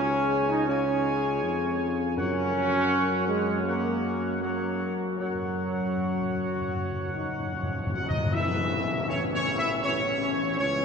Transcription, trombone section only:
0, 0, Header, 1, 2, 480
1, 0, Start_track
1, 0, Key_signature, 6, "major"
1, 0, Tempo, 745342
1, 1400, Time_signature, 4, 2, 24, 8
1, 2844, Tempo, 784314
1, 5244, Tempo, 747198
1, 6856, End_track
2, 0, Start_track
2, 0, Title_t, "Trombone section"
2, 0, Program_c, 0, 61
2, 0, Note_on_c, 0, 61, 104
2, 294, Note_off_c, 0, 61, 0
2, 317, Note_on_c, 0, 63, 97
2, 430, Note_off_c, 0, 63, 0
2, 434, Note_on_c, 0, 61, 90
2, 892, Note_off_c, 0, 61, 0
2, 1390, Note_on_c, 0, 61, 124
2, 2087, Note_off_c, 0, 61, 0
2, 2111, Note_on_c, 0, 56, 96
2, 2346, Note_on_c, 0, 58, 77
2, 2354, Note_off_c, 0, 56, 0
2, 2839, Note_off_c, 0, 58, 0
2, 2840, Note_on_c, 0, 54, 78
2, 3292, Note_off_c, 0, 54, 0
2, 3318, Note_on_c, 0, 54, 85
2, 4736, Note_off_c, 0, 54, 0
2, 5245, Note_on_c, 0, 49, 74
2, 5246, Note_on_c, 0, 52, 76
2, 5703, Note_off_c, 0, 49, 0
2, 5704, Note_off_c, 0, 52, 0
2, 5726, Note_on_c, 0, 49, 69
2, 5729, Note_on_c, 0, 52, 72
2, 6180, Note_off_c, 0, 49, 0
2, 6181, Note_off_c, 0, 52, 0
2, 6204, Note_on_c, 0, 52, 66
2, 6205, Note_on_c, 0, 49, 65
2, 6657, Note_off_c, 0, 49, 0
2, 6657, Note_off_c, 0, 52, 0
2, 6683, Note_on_c, 0, 52, 68
2, 6684, Note_on_c, 0, 49, 70
2, 6856, Note_off_c, 0, 49, 0
2, 6856, Note_off_c, 0, 52, 0
2, 6856, End_track
0, 0, End_of_file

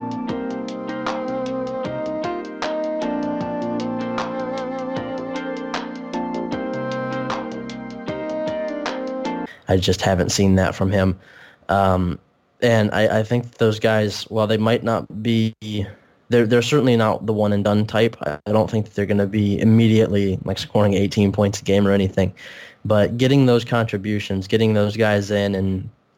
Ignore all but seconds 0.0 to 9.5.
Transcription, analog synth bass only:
0, 0, Header, 1, 2, 480
1, 0, Start_track
1, 0, Tempo, 779221
1, 180, Time_signature, 4, 2, 24, 8
1, 5827, End_track
2, 0, Start_track
2, 0, Title_t, "Analog synth bass"
2, 0, Program_c, 0, 38
2, 0, Note_on_c, 0, 46, 90
2, 96, Note_off_c, 0, 46, 0
2, 179, Note_on_c, 0, 36, 96
2, 259, Note_off_c, 0, 36, 0
2, 309, Note_on_c, 0, 48, 80
2, 660, Note_on_c, 0, 36, 91
2, 669, Note_off_c, 0, 48, 0
2, 740, Note_off_c, 0, 36, 0
2, 788, Note_on_c, 0, 36, 82
2, 1072, Note_off_c, 0, 36, 0
2, 1138, Note_on_c, 0, 48, 102
2, 1219, Note_off_c, 0, 48, 0
2, 1269, Note_on_c, 0, 36, 97
2, 1338, Note_off_c, 0, 36, 0
2, 1988, Note_on_c, 0, 34, 95
2, 2057, Note_off_c, 0, 34, 0
2, 2099, Note_on_c, 0, 34, 97
2, 2179, Note_off_c, 0, 34, 0
2, 2228, Note_on_c, 0, 46, 80
2, 2579, Note_on_c, 0, 34, 88
2, 2588, Note_off_c, 0, 46, 0
2, 2659, Note_off_c, 0, 34, 0
2, 2708, Note_on_c, 0, 34, 77
2, 2992, Note_off_c, 0, 34, 0
2, 3059, Note_on_c, 0, 46, 104
2, 3139, Note_off_c, 0, 46, 0
2, 3189, Note_on_c, 0, 34, 96
2, 3258, Note_off_c, 0, 34, 0
2, 3907, Note_on_c, 0, 34, 97
2, 3977, Note_off_c, 0, 34, 0
2, 4019, Note_on_c, 0, 36, 93
2, 4099, Note_off_c, 0, 36, 0
2, 4148, Note_on_c, 0, 48, 82
2, 4500, Note_on_c, 0, 36, 89
2, 4509, Note_off_c, 0, 48, 0
2, 4580, Note_off_c, 0, 36, 0
2, 4628, Note_on_c, 0, 36, 80
2, 4912, Note_off_c, 0, 36, 0
2, 4978, Note_on_c, 0, 48, 101
2, 5059, Note_off_c, 0, 48, 0
2, 5109, Note_on_c, 0, 36, 100
2, 5178, Note_off_c, 0, 36, 0
2, 5827, End_track
0, 0, End_of_file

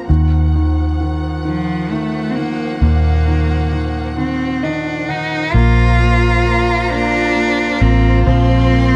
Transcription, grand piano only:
0, 0, Header, 1, 2, 480
1, 0, Start_track
1, 0, Key_signature, -2, "major"
1, 0, Tempo, 907716
1, 47, Time_signature, 6, 3, 24, 8
1, 4733, End_track
2, 0, Start_track
2, 0, Title_t, "Grand piano"
2, 0, Program_c, 0, 0
2, 0, Control_c, 0, 64, 127
2, 0, Note_on_c, 0, 58, 43
2, 0, Note_on_c, 0, 65, 42
2, 47, Note_on_c, 0, 51, 52
2, 53, Control_c, 0, 64, 0
2, 55, Note_off_c, 0, 58, 0
2, 55, Note_off_c, 0, 65, 0
2, 132, Control_c, 0, 64, 127
2, 285, Note_off_c, 0, 51, 0
2, 293, Note_on_c, 0, 51, 44
2, 523, Note_off_c, 0, 51, 0
2, 531, Note_on_c, 0, 51, 47
2, 759, Note_off_c, 0, 51, 0
2, 766, Note_on_c, 0, 51, 44
2, 1007, Note_off_c, 0, 51, 0
2, 1015, Note_on_c, 0, 51, 45
2, 1247, Note_off_c, 0, 51, 0
2, 1255, Note_on_c, 0, 51, 40
2, 1490, Note_on_c, 0, 46, 48
2, 1725, Note_off_c, 0, 51, 0
2, 1733, Note_on_c, 0, 51, 42
2, 1961, Note_off_c, 0, 51, 0
2, 1969, Note_on_c, 0, 51, 39
2, 2201, Note_off_c, 0, 51, 0
2, 2209, Note_on_c, 0, 51, 45
2, 2442, Note_off_c, 0, 51, 0
2, 2448, Note_on_c, 0, 75, 53
2, 2449, Note_on_c, 0, 51, 44
2, 2672, Note_off_c, 0, 75, 0
2, 2681, Note_off_c, 0, 51, 0
2, 2689, Note_on_c, 0, 51, 38
2, 2689, Note_on_c, 0, 78, 50
2, 2908, Note_off_c, 0, 46, 0
2, 2912, Note_off_c, 0, 78, 0
2, 2922, Note_off_c, 0, 51, 0
2, 2927, Note_on_c, 0, 58, 63
2, 2935, Control_c, 0, 64, 0
2, 3014, Control_c, 0, 64, 127
2, 3164, Note_off_c, 0, 58, 0
2, 3172, Note_on_c, 0, 58, 52
2, 3402, Note_off_c, 0, 58, 0
2, 3410, Note_on_c, 0, 58, 53
2, 3649, Note_off_c, 0, 58, 0
2, 3657, Note_on_c, 0, 58, 55
2, 3884, Note_off_c, 0, 58, 0
2, 3892, Note_on_c, 0, 58, 56
2, 4123, Note_off_c, 0, 58, 0
2, 4131, Note_on_c, 0, 58, 48
2, 4372, Note_on_c, 0, 53, 61
2, 4603, Note_off_c, 0, 58, 0
2, 4611, Note_on_c, 0, 58, 58
2, 4733, Note_off_c, 0, 53, 0
2, 4733, Note_off_c, 0, 58, 0
2, 4733, End_track
0, 0, End_of_file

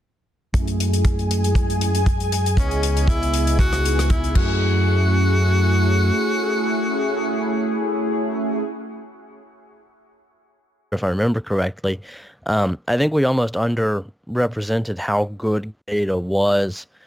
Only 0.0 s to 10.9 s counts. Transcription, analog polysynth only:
0, 0, Header, 1, 2, 480
1, 0, Start_track
1, 0, Tempo, 508475
1, 513, Time_signature, 4, 2, 24, 8
1, 10307, End_track
2, 0, Start_track
2, 0, Title_t, "Analog polysynth"
2, 0, Program_c, 0, 90
2, 499, Note_on_c, 0, 57, 86
2, 505, Note_on_c, 0, 61, 77
2, 512, Note_on_c, 0, 64, 78
2, 518, Note_on_c, 0, 68, 93
2, 1804, Note_off_c, 0, 57, 0
2, 1807, Note_off_c, 0, 61, 0
2, 1810, Note_off_c, 0, 64, 0
2, 1813, Note_off_c, 0, 68, 0
2, 1833, Note_on_c, 0, 57, 68
2, 1837, Note_on_c, 0, 61, 63
2, 1839, Note_on_c, 0, 64, 62
2, 1843, Note_on_c, 0, 68, 75
2, 1895, Note_off_c, 0, 57, 0
2, 1896, Note_off_c, 0, 61, 0
2, 1897, Note_off_c, 0, 64, 0
2, 1900, Note_off_c, 0, 68, 0
2, 2422, Note_on_c, 0, 59, 80
2, 2429, Note_on_c, 0, 75, 74
2, 2435, Note_on_c, 0, 64, 71
2, 2441, Note_on_c, 0, 68, 90
2, 3601, Note_off_c, 0, 59, 0
2, 3604, Note_off_c, 0, 75, 0
2, 3607, Note_off_c, 0, 64, 0
2, 3610, Note_off_c, 0, 68, 0
2, 3621, Note_on_c, 0, 59, 78
2, 3629, Note_on_c, 0, 63, 70
2, 3635, Note_on_c, 0, 64, 74
2, 3641, Note_on_c, 0, 68, 86
2, 4099, Note_on_c, 0, 57, 83
2, 4106, Note_off_c, 0, 64, 0
2, 4107, Note_off_c, 0, 59, 0
2, 4107, Note_on_c, 0, 61, 74
2, 4111, Note_off_c, 0, 63, 0
2, 4115, Note_off_c, 0, 68, 0
2, 4117, Note_on_c, 0, 64, 75
2, 4126, Note_on_c, 0, 68, 90
2, 8136, Note_off_c, 0, 57, 0
2, 8144, Note_off_c, 0, 61, 0
2, 8154, Note_off_c, 0, 64, 0
2, 8163, Note_off_c, 0, 68, 0
2, 10307, End_track
0, 0, End_of_file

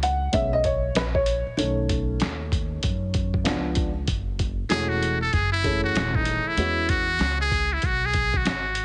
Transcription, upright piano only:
0, 0, Header, 1, 2, 480
1, 0, Start_track
1, 0, Tempo, 625000
1, 1213, Time_signature, 4, 2, 24, 8
1, 6791, End_track
2, 0, Start_track
2, 0, Title_t, "Upright piano"
2, 0, Program_c, 0, 0
2, 25, Note_on_c, 0, 78, 98
2, 248, Note_on_c, 0, 56, 52
2, 250, Note_on_c, 0, 59, 45
2, 252, Note_on_c, 0, 61, 52
2, 258, Note_on_c, 0, 76, 94
2, 266, Note_off_c, 0, 78, 0
2, 408, Note_on_c, 0, 75, 107
2, 411, Note_off_c, 0, 76, 0
2, 466, Note_off_c, 0, 56, 0
2, 467, Note_off_c, 0, 59, 0
2, 469, Note_off_c, 0, 61, 0
2, 498, Note_off_c, 0, 75, 0
2, 499, Note_on_c, 0, 73, 81
2, 740, Note_on_c, 0, 71, 79
2, 743, Note_off_c, 0, 73, 0
2, 779, Note_off_c, 0, 71, 0
2, 881, Note_on_c, 0, 73, 79
2, 1208, Note_on_c, 0, 51, 51
2, 1211, Note_on_c, 0, 57, 49
2, 1216, Note_on_c, 0, 61, 61
2, 1332, Note_off_c, 0, 73, 0
2, 2620, Note_off_c, 0, 51, 0
2, 2621, Note_off_c, 0, 57, 0
2, 2624, Note_off_c, 0, 61, 0
2, 2643, Note_on_c, 0, 53, 52
2, 2647, Note_on_c, 0, 59, 51
2, 2652, Note_on_c, 0, 62, 54
2, 2991, Note_off_c, 0, 53, 0
2, 2993, Note_off_c, 0, 59, 0
2, 2996, Note_off_c, 0, 62, 0
2, 3603, Note_on_c, 0, 52, 74
2, 3610, Note_on_c, 0, 56, 68
2, 3614, Note_on_c, 0, 57, 69
2, 3617, Note_on_c, 0, 61, 61
2, 3621, Note_on_c, 0, 66, 77
2, 3969, Note_off_c, 0, 52, 0
2, 3972, Note_off_c, 0, 56, 0
2, 3974, Note_off_c, 0, 57, 0
2, 3976, Note_off_c, 0, 61, 0
2, 3978, Note_off_c, 0, 66, 0
2, 4326, Note_on_c, 0, 52, 68
2, 4331, Note_on_c, 0, 68, 55
2, 4335, Note_on_c, 0, 57, 54
2, 4341, Note_on_c, 0, 61, 60
2, 4343, Note_on_c, 0, 69, 73
2, 5014, Note_off_c, 0, 52, 0
2, 5016, Note_off_c, 0, 68, 0
2, 5019, Note_off_c, 0, 57, 0
2, 5022, Note_off_c, 0, 61, 0
2, 5022, Note_off_c, 0, 69, 0
2, 5042, Note_on_c, 0, 52, 55
2, 5047, Note_on_c, 0, 56, 56
2, 5052, Note_on_c, 0, 59, 59
2, 5056, Note_on_c, 0, 61, 51
2, 5064, Note_on_c, 0, 66, 64
2, 5408, Note_off_c, 0, 52, 0
2, 5411, Note_off_c, 0, 56, 0
2, 5413, Note_off_c, 0, 59, 0
2, 5415, Note_off_c, 0, 61, 0
2, 5419, Note_off_c, 0, 66, 0
2, 6791, End_track
0, 0, End_of_file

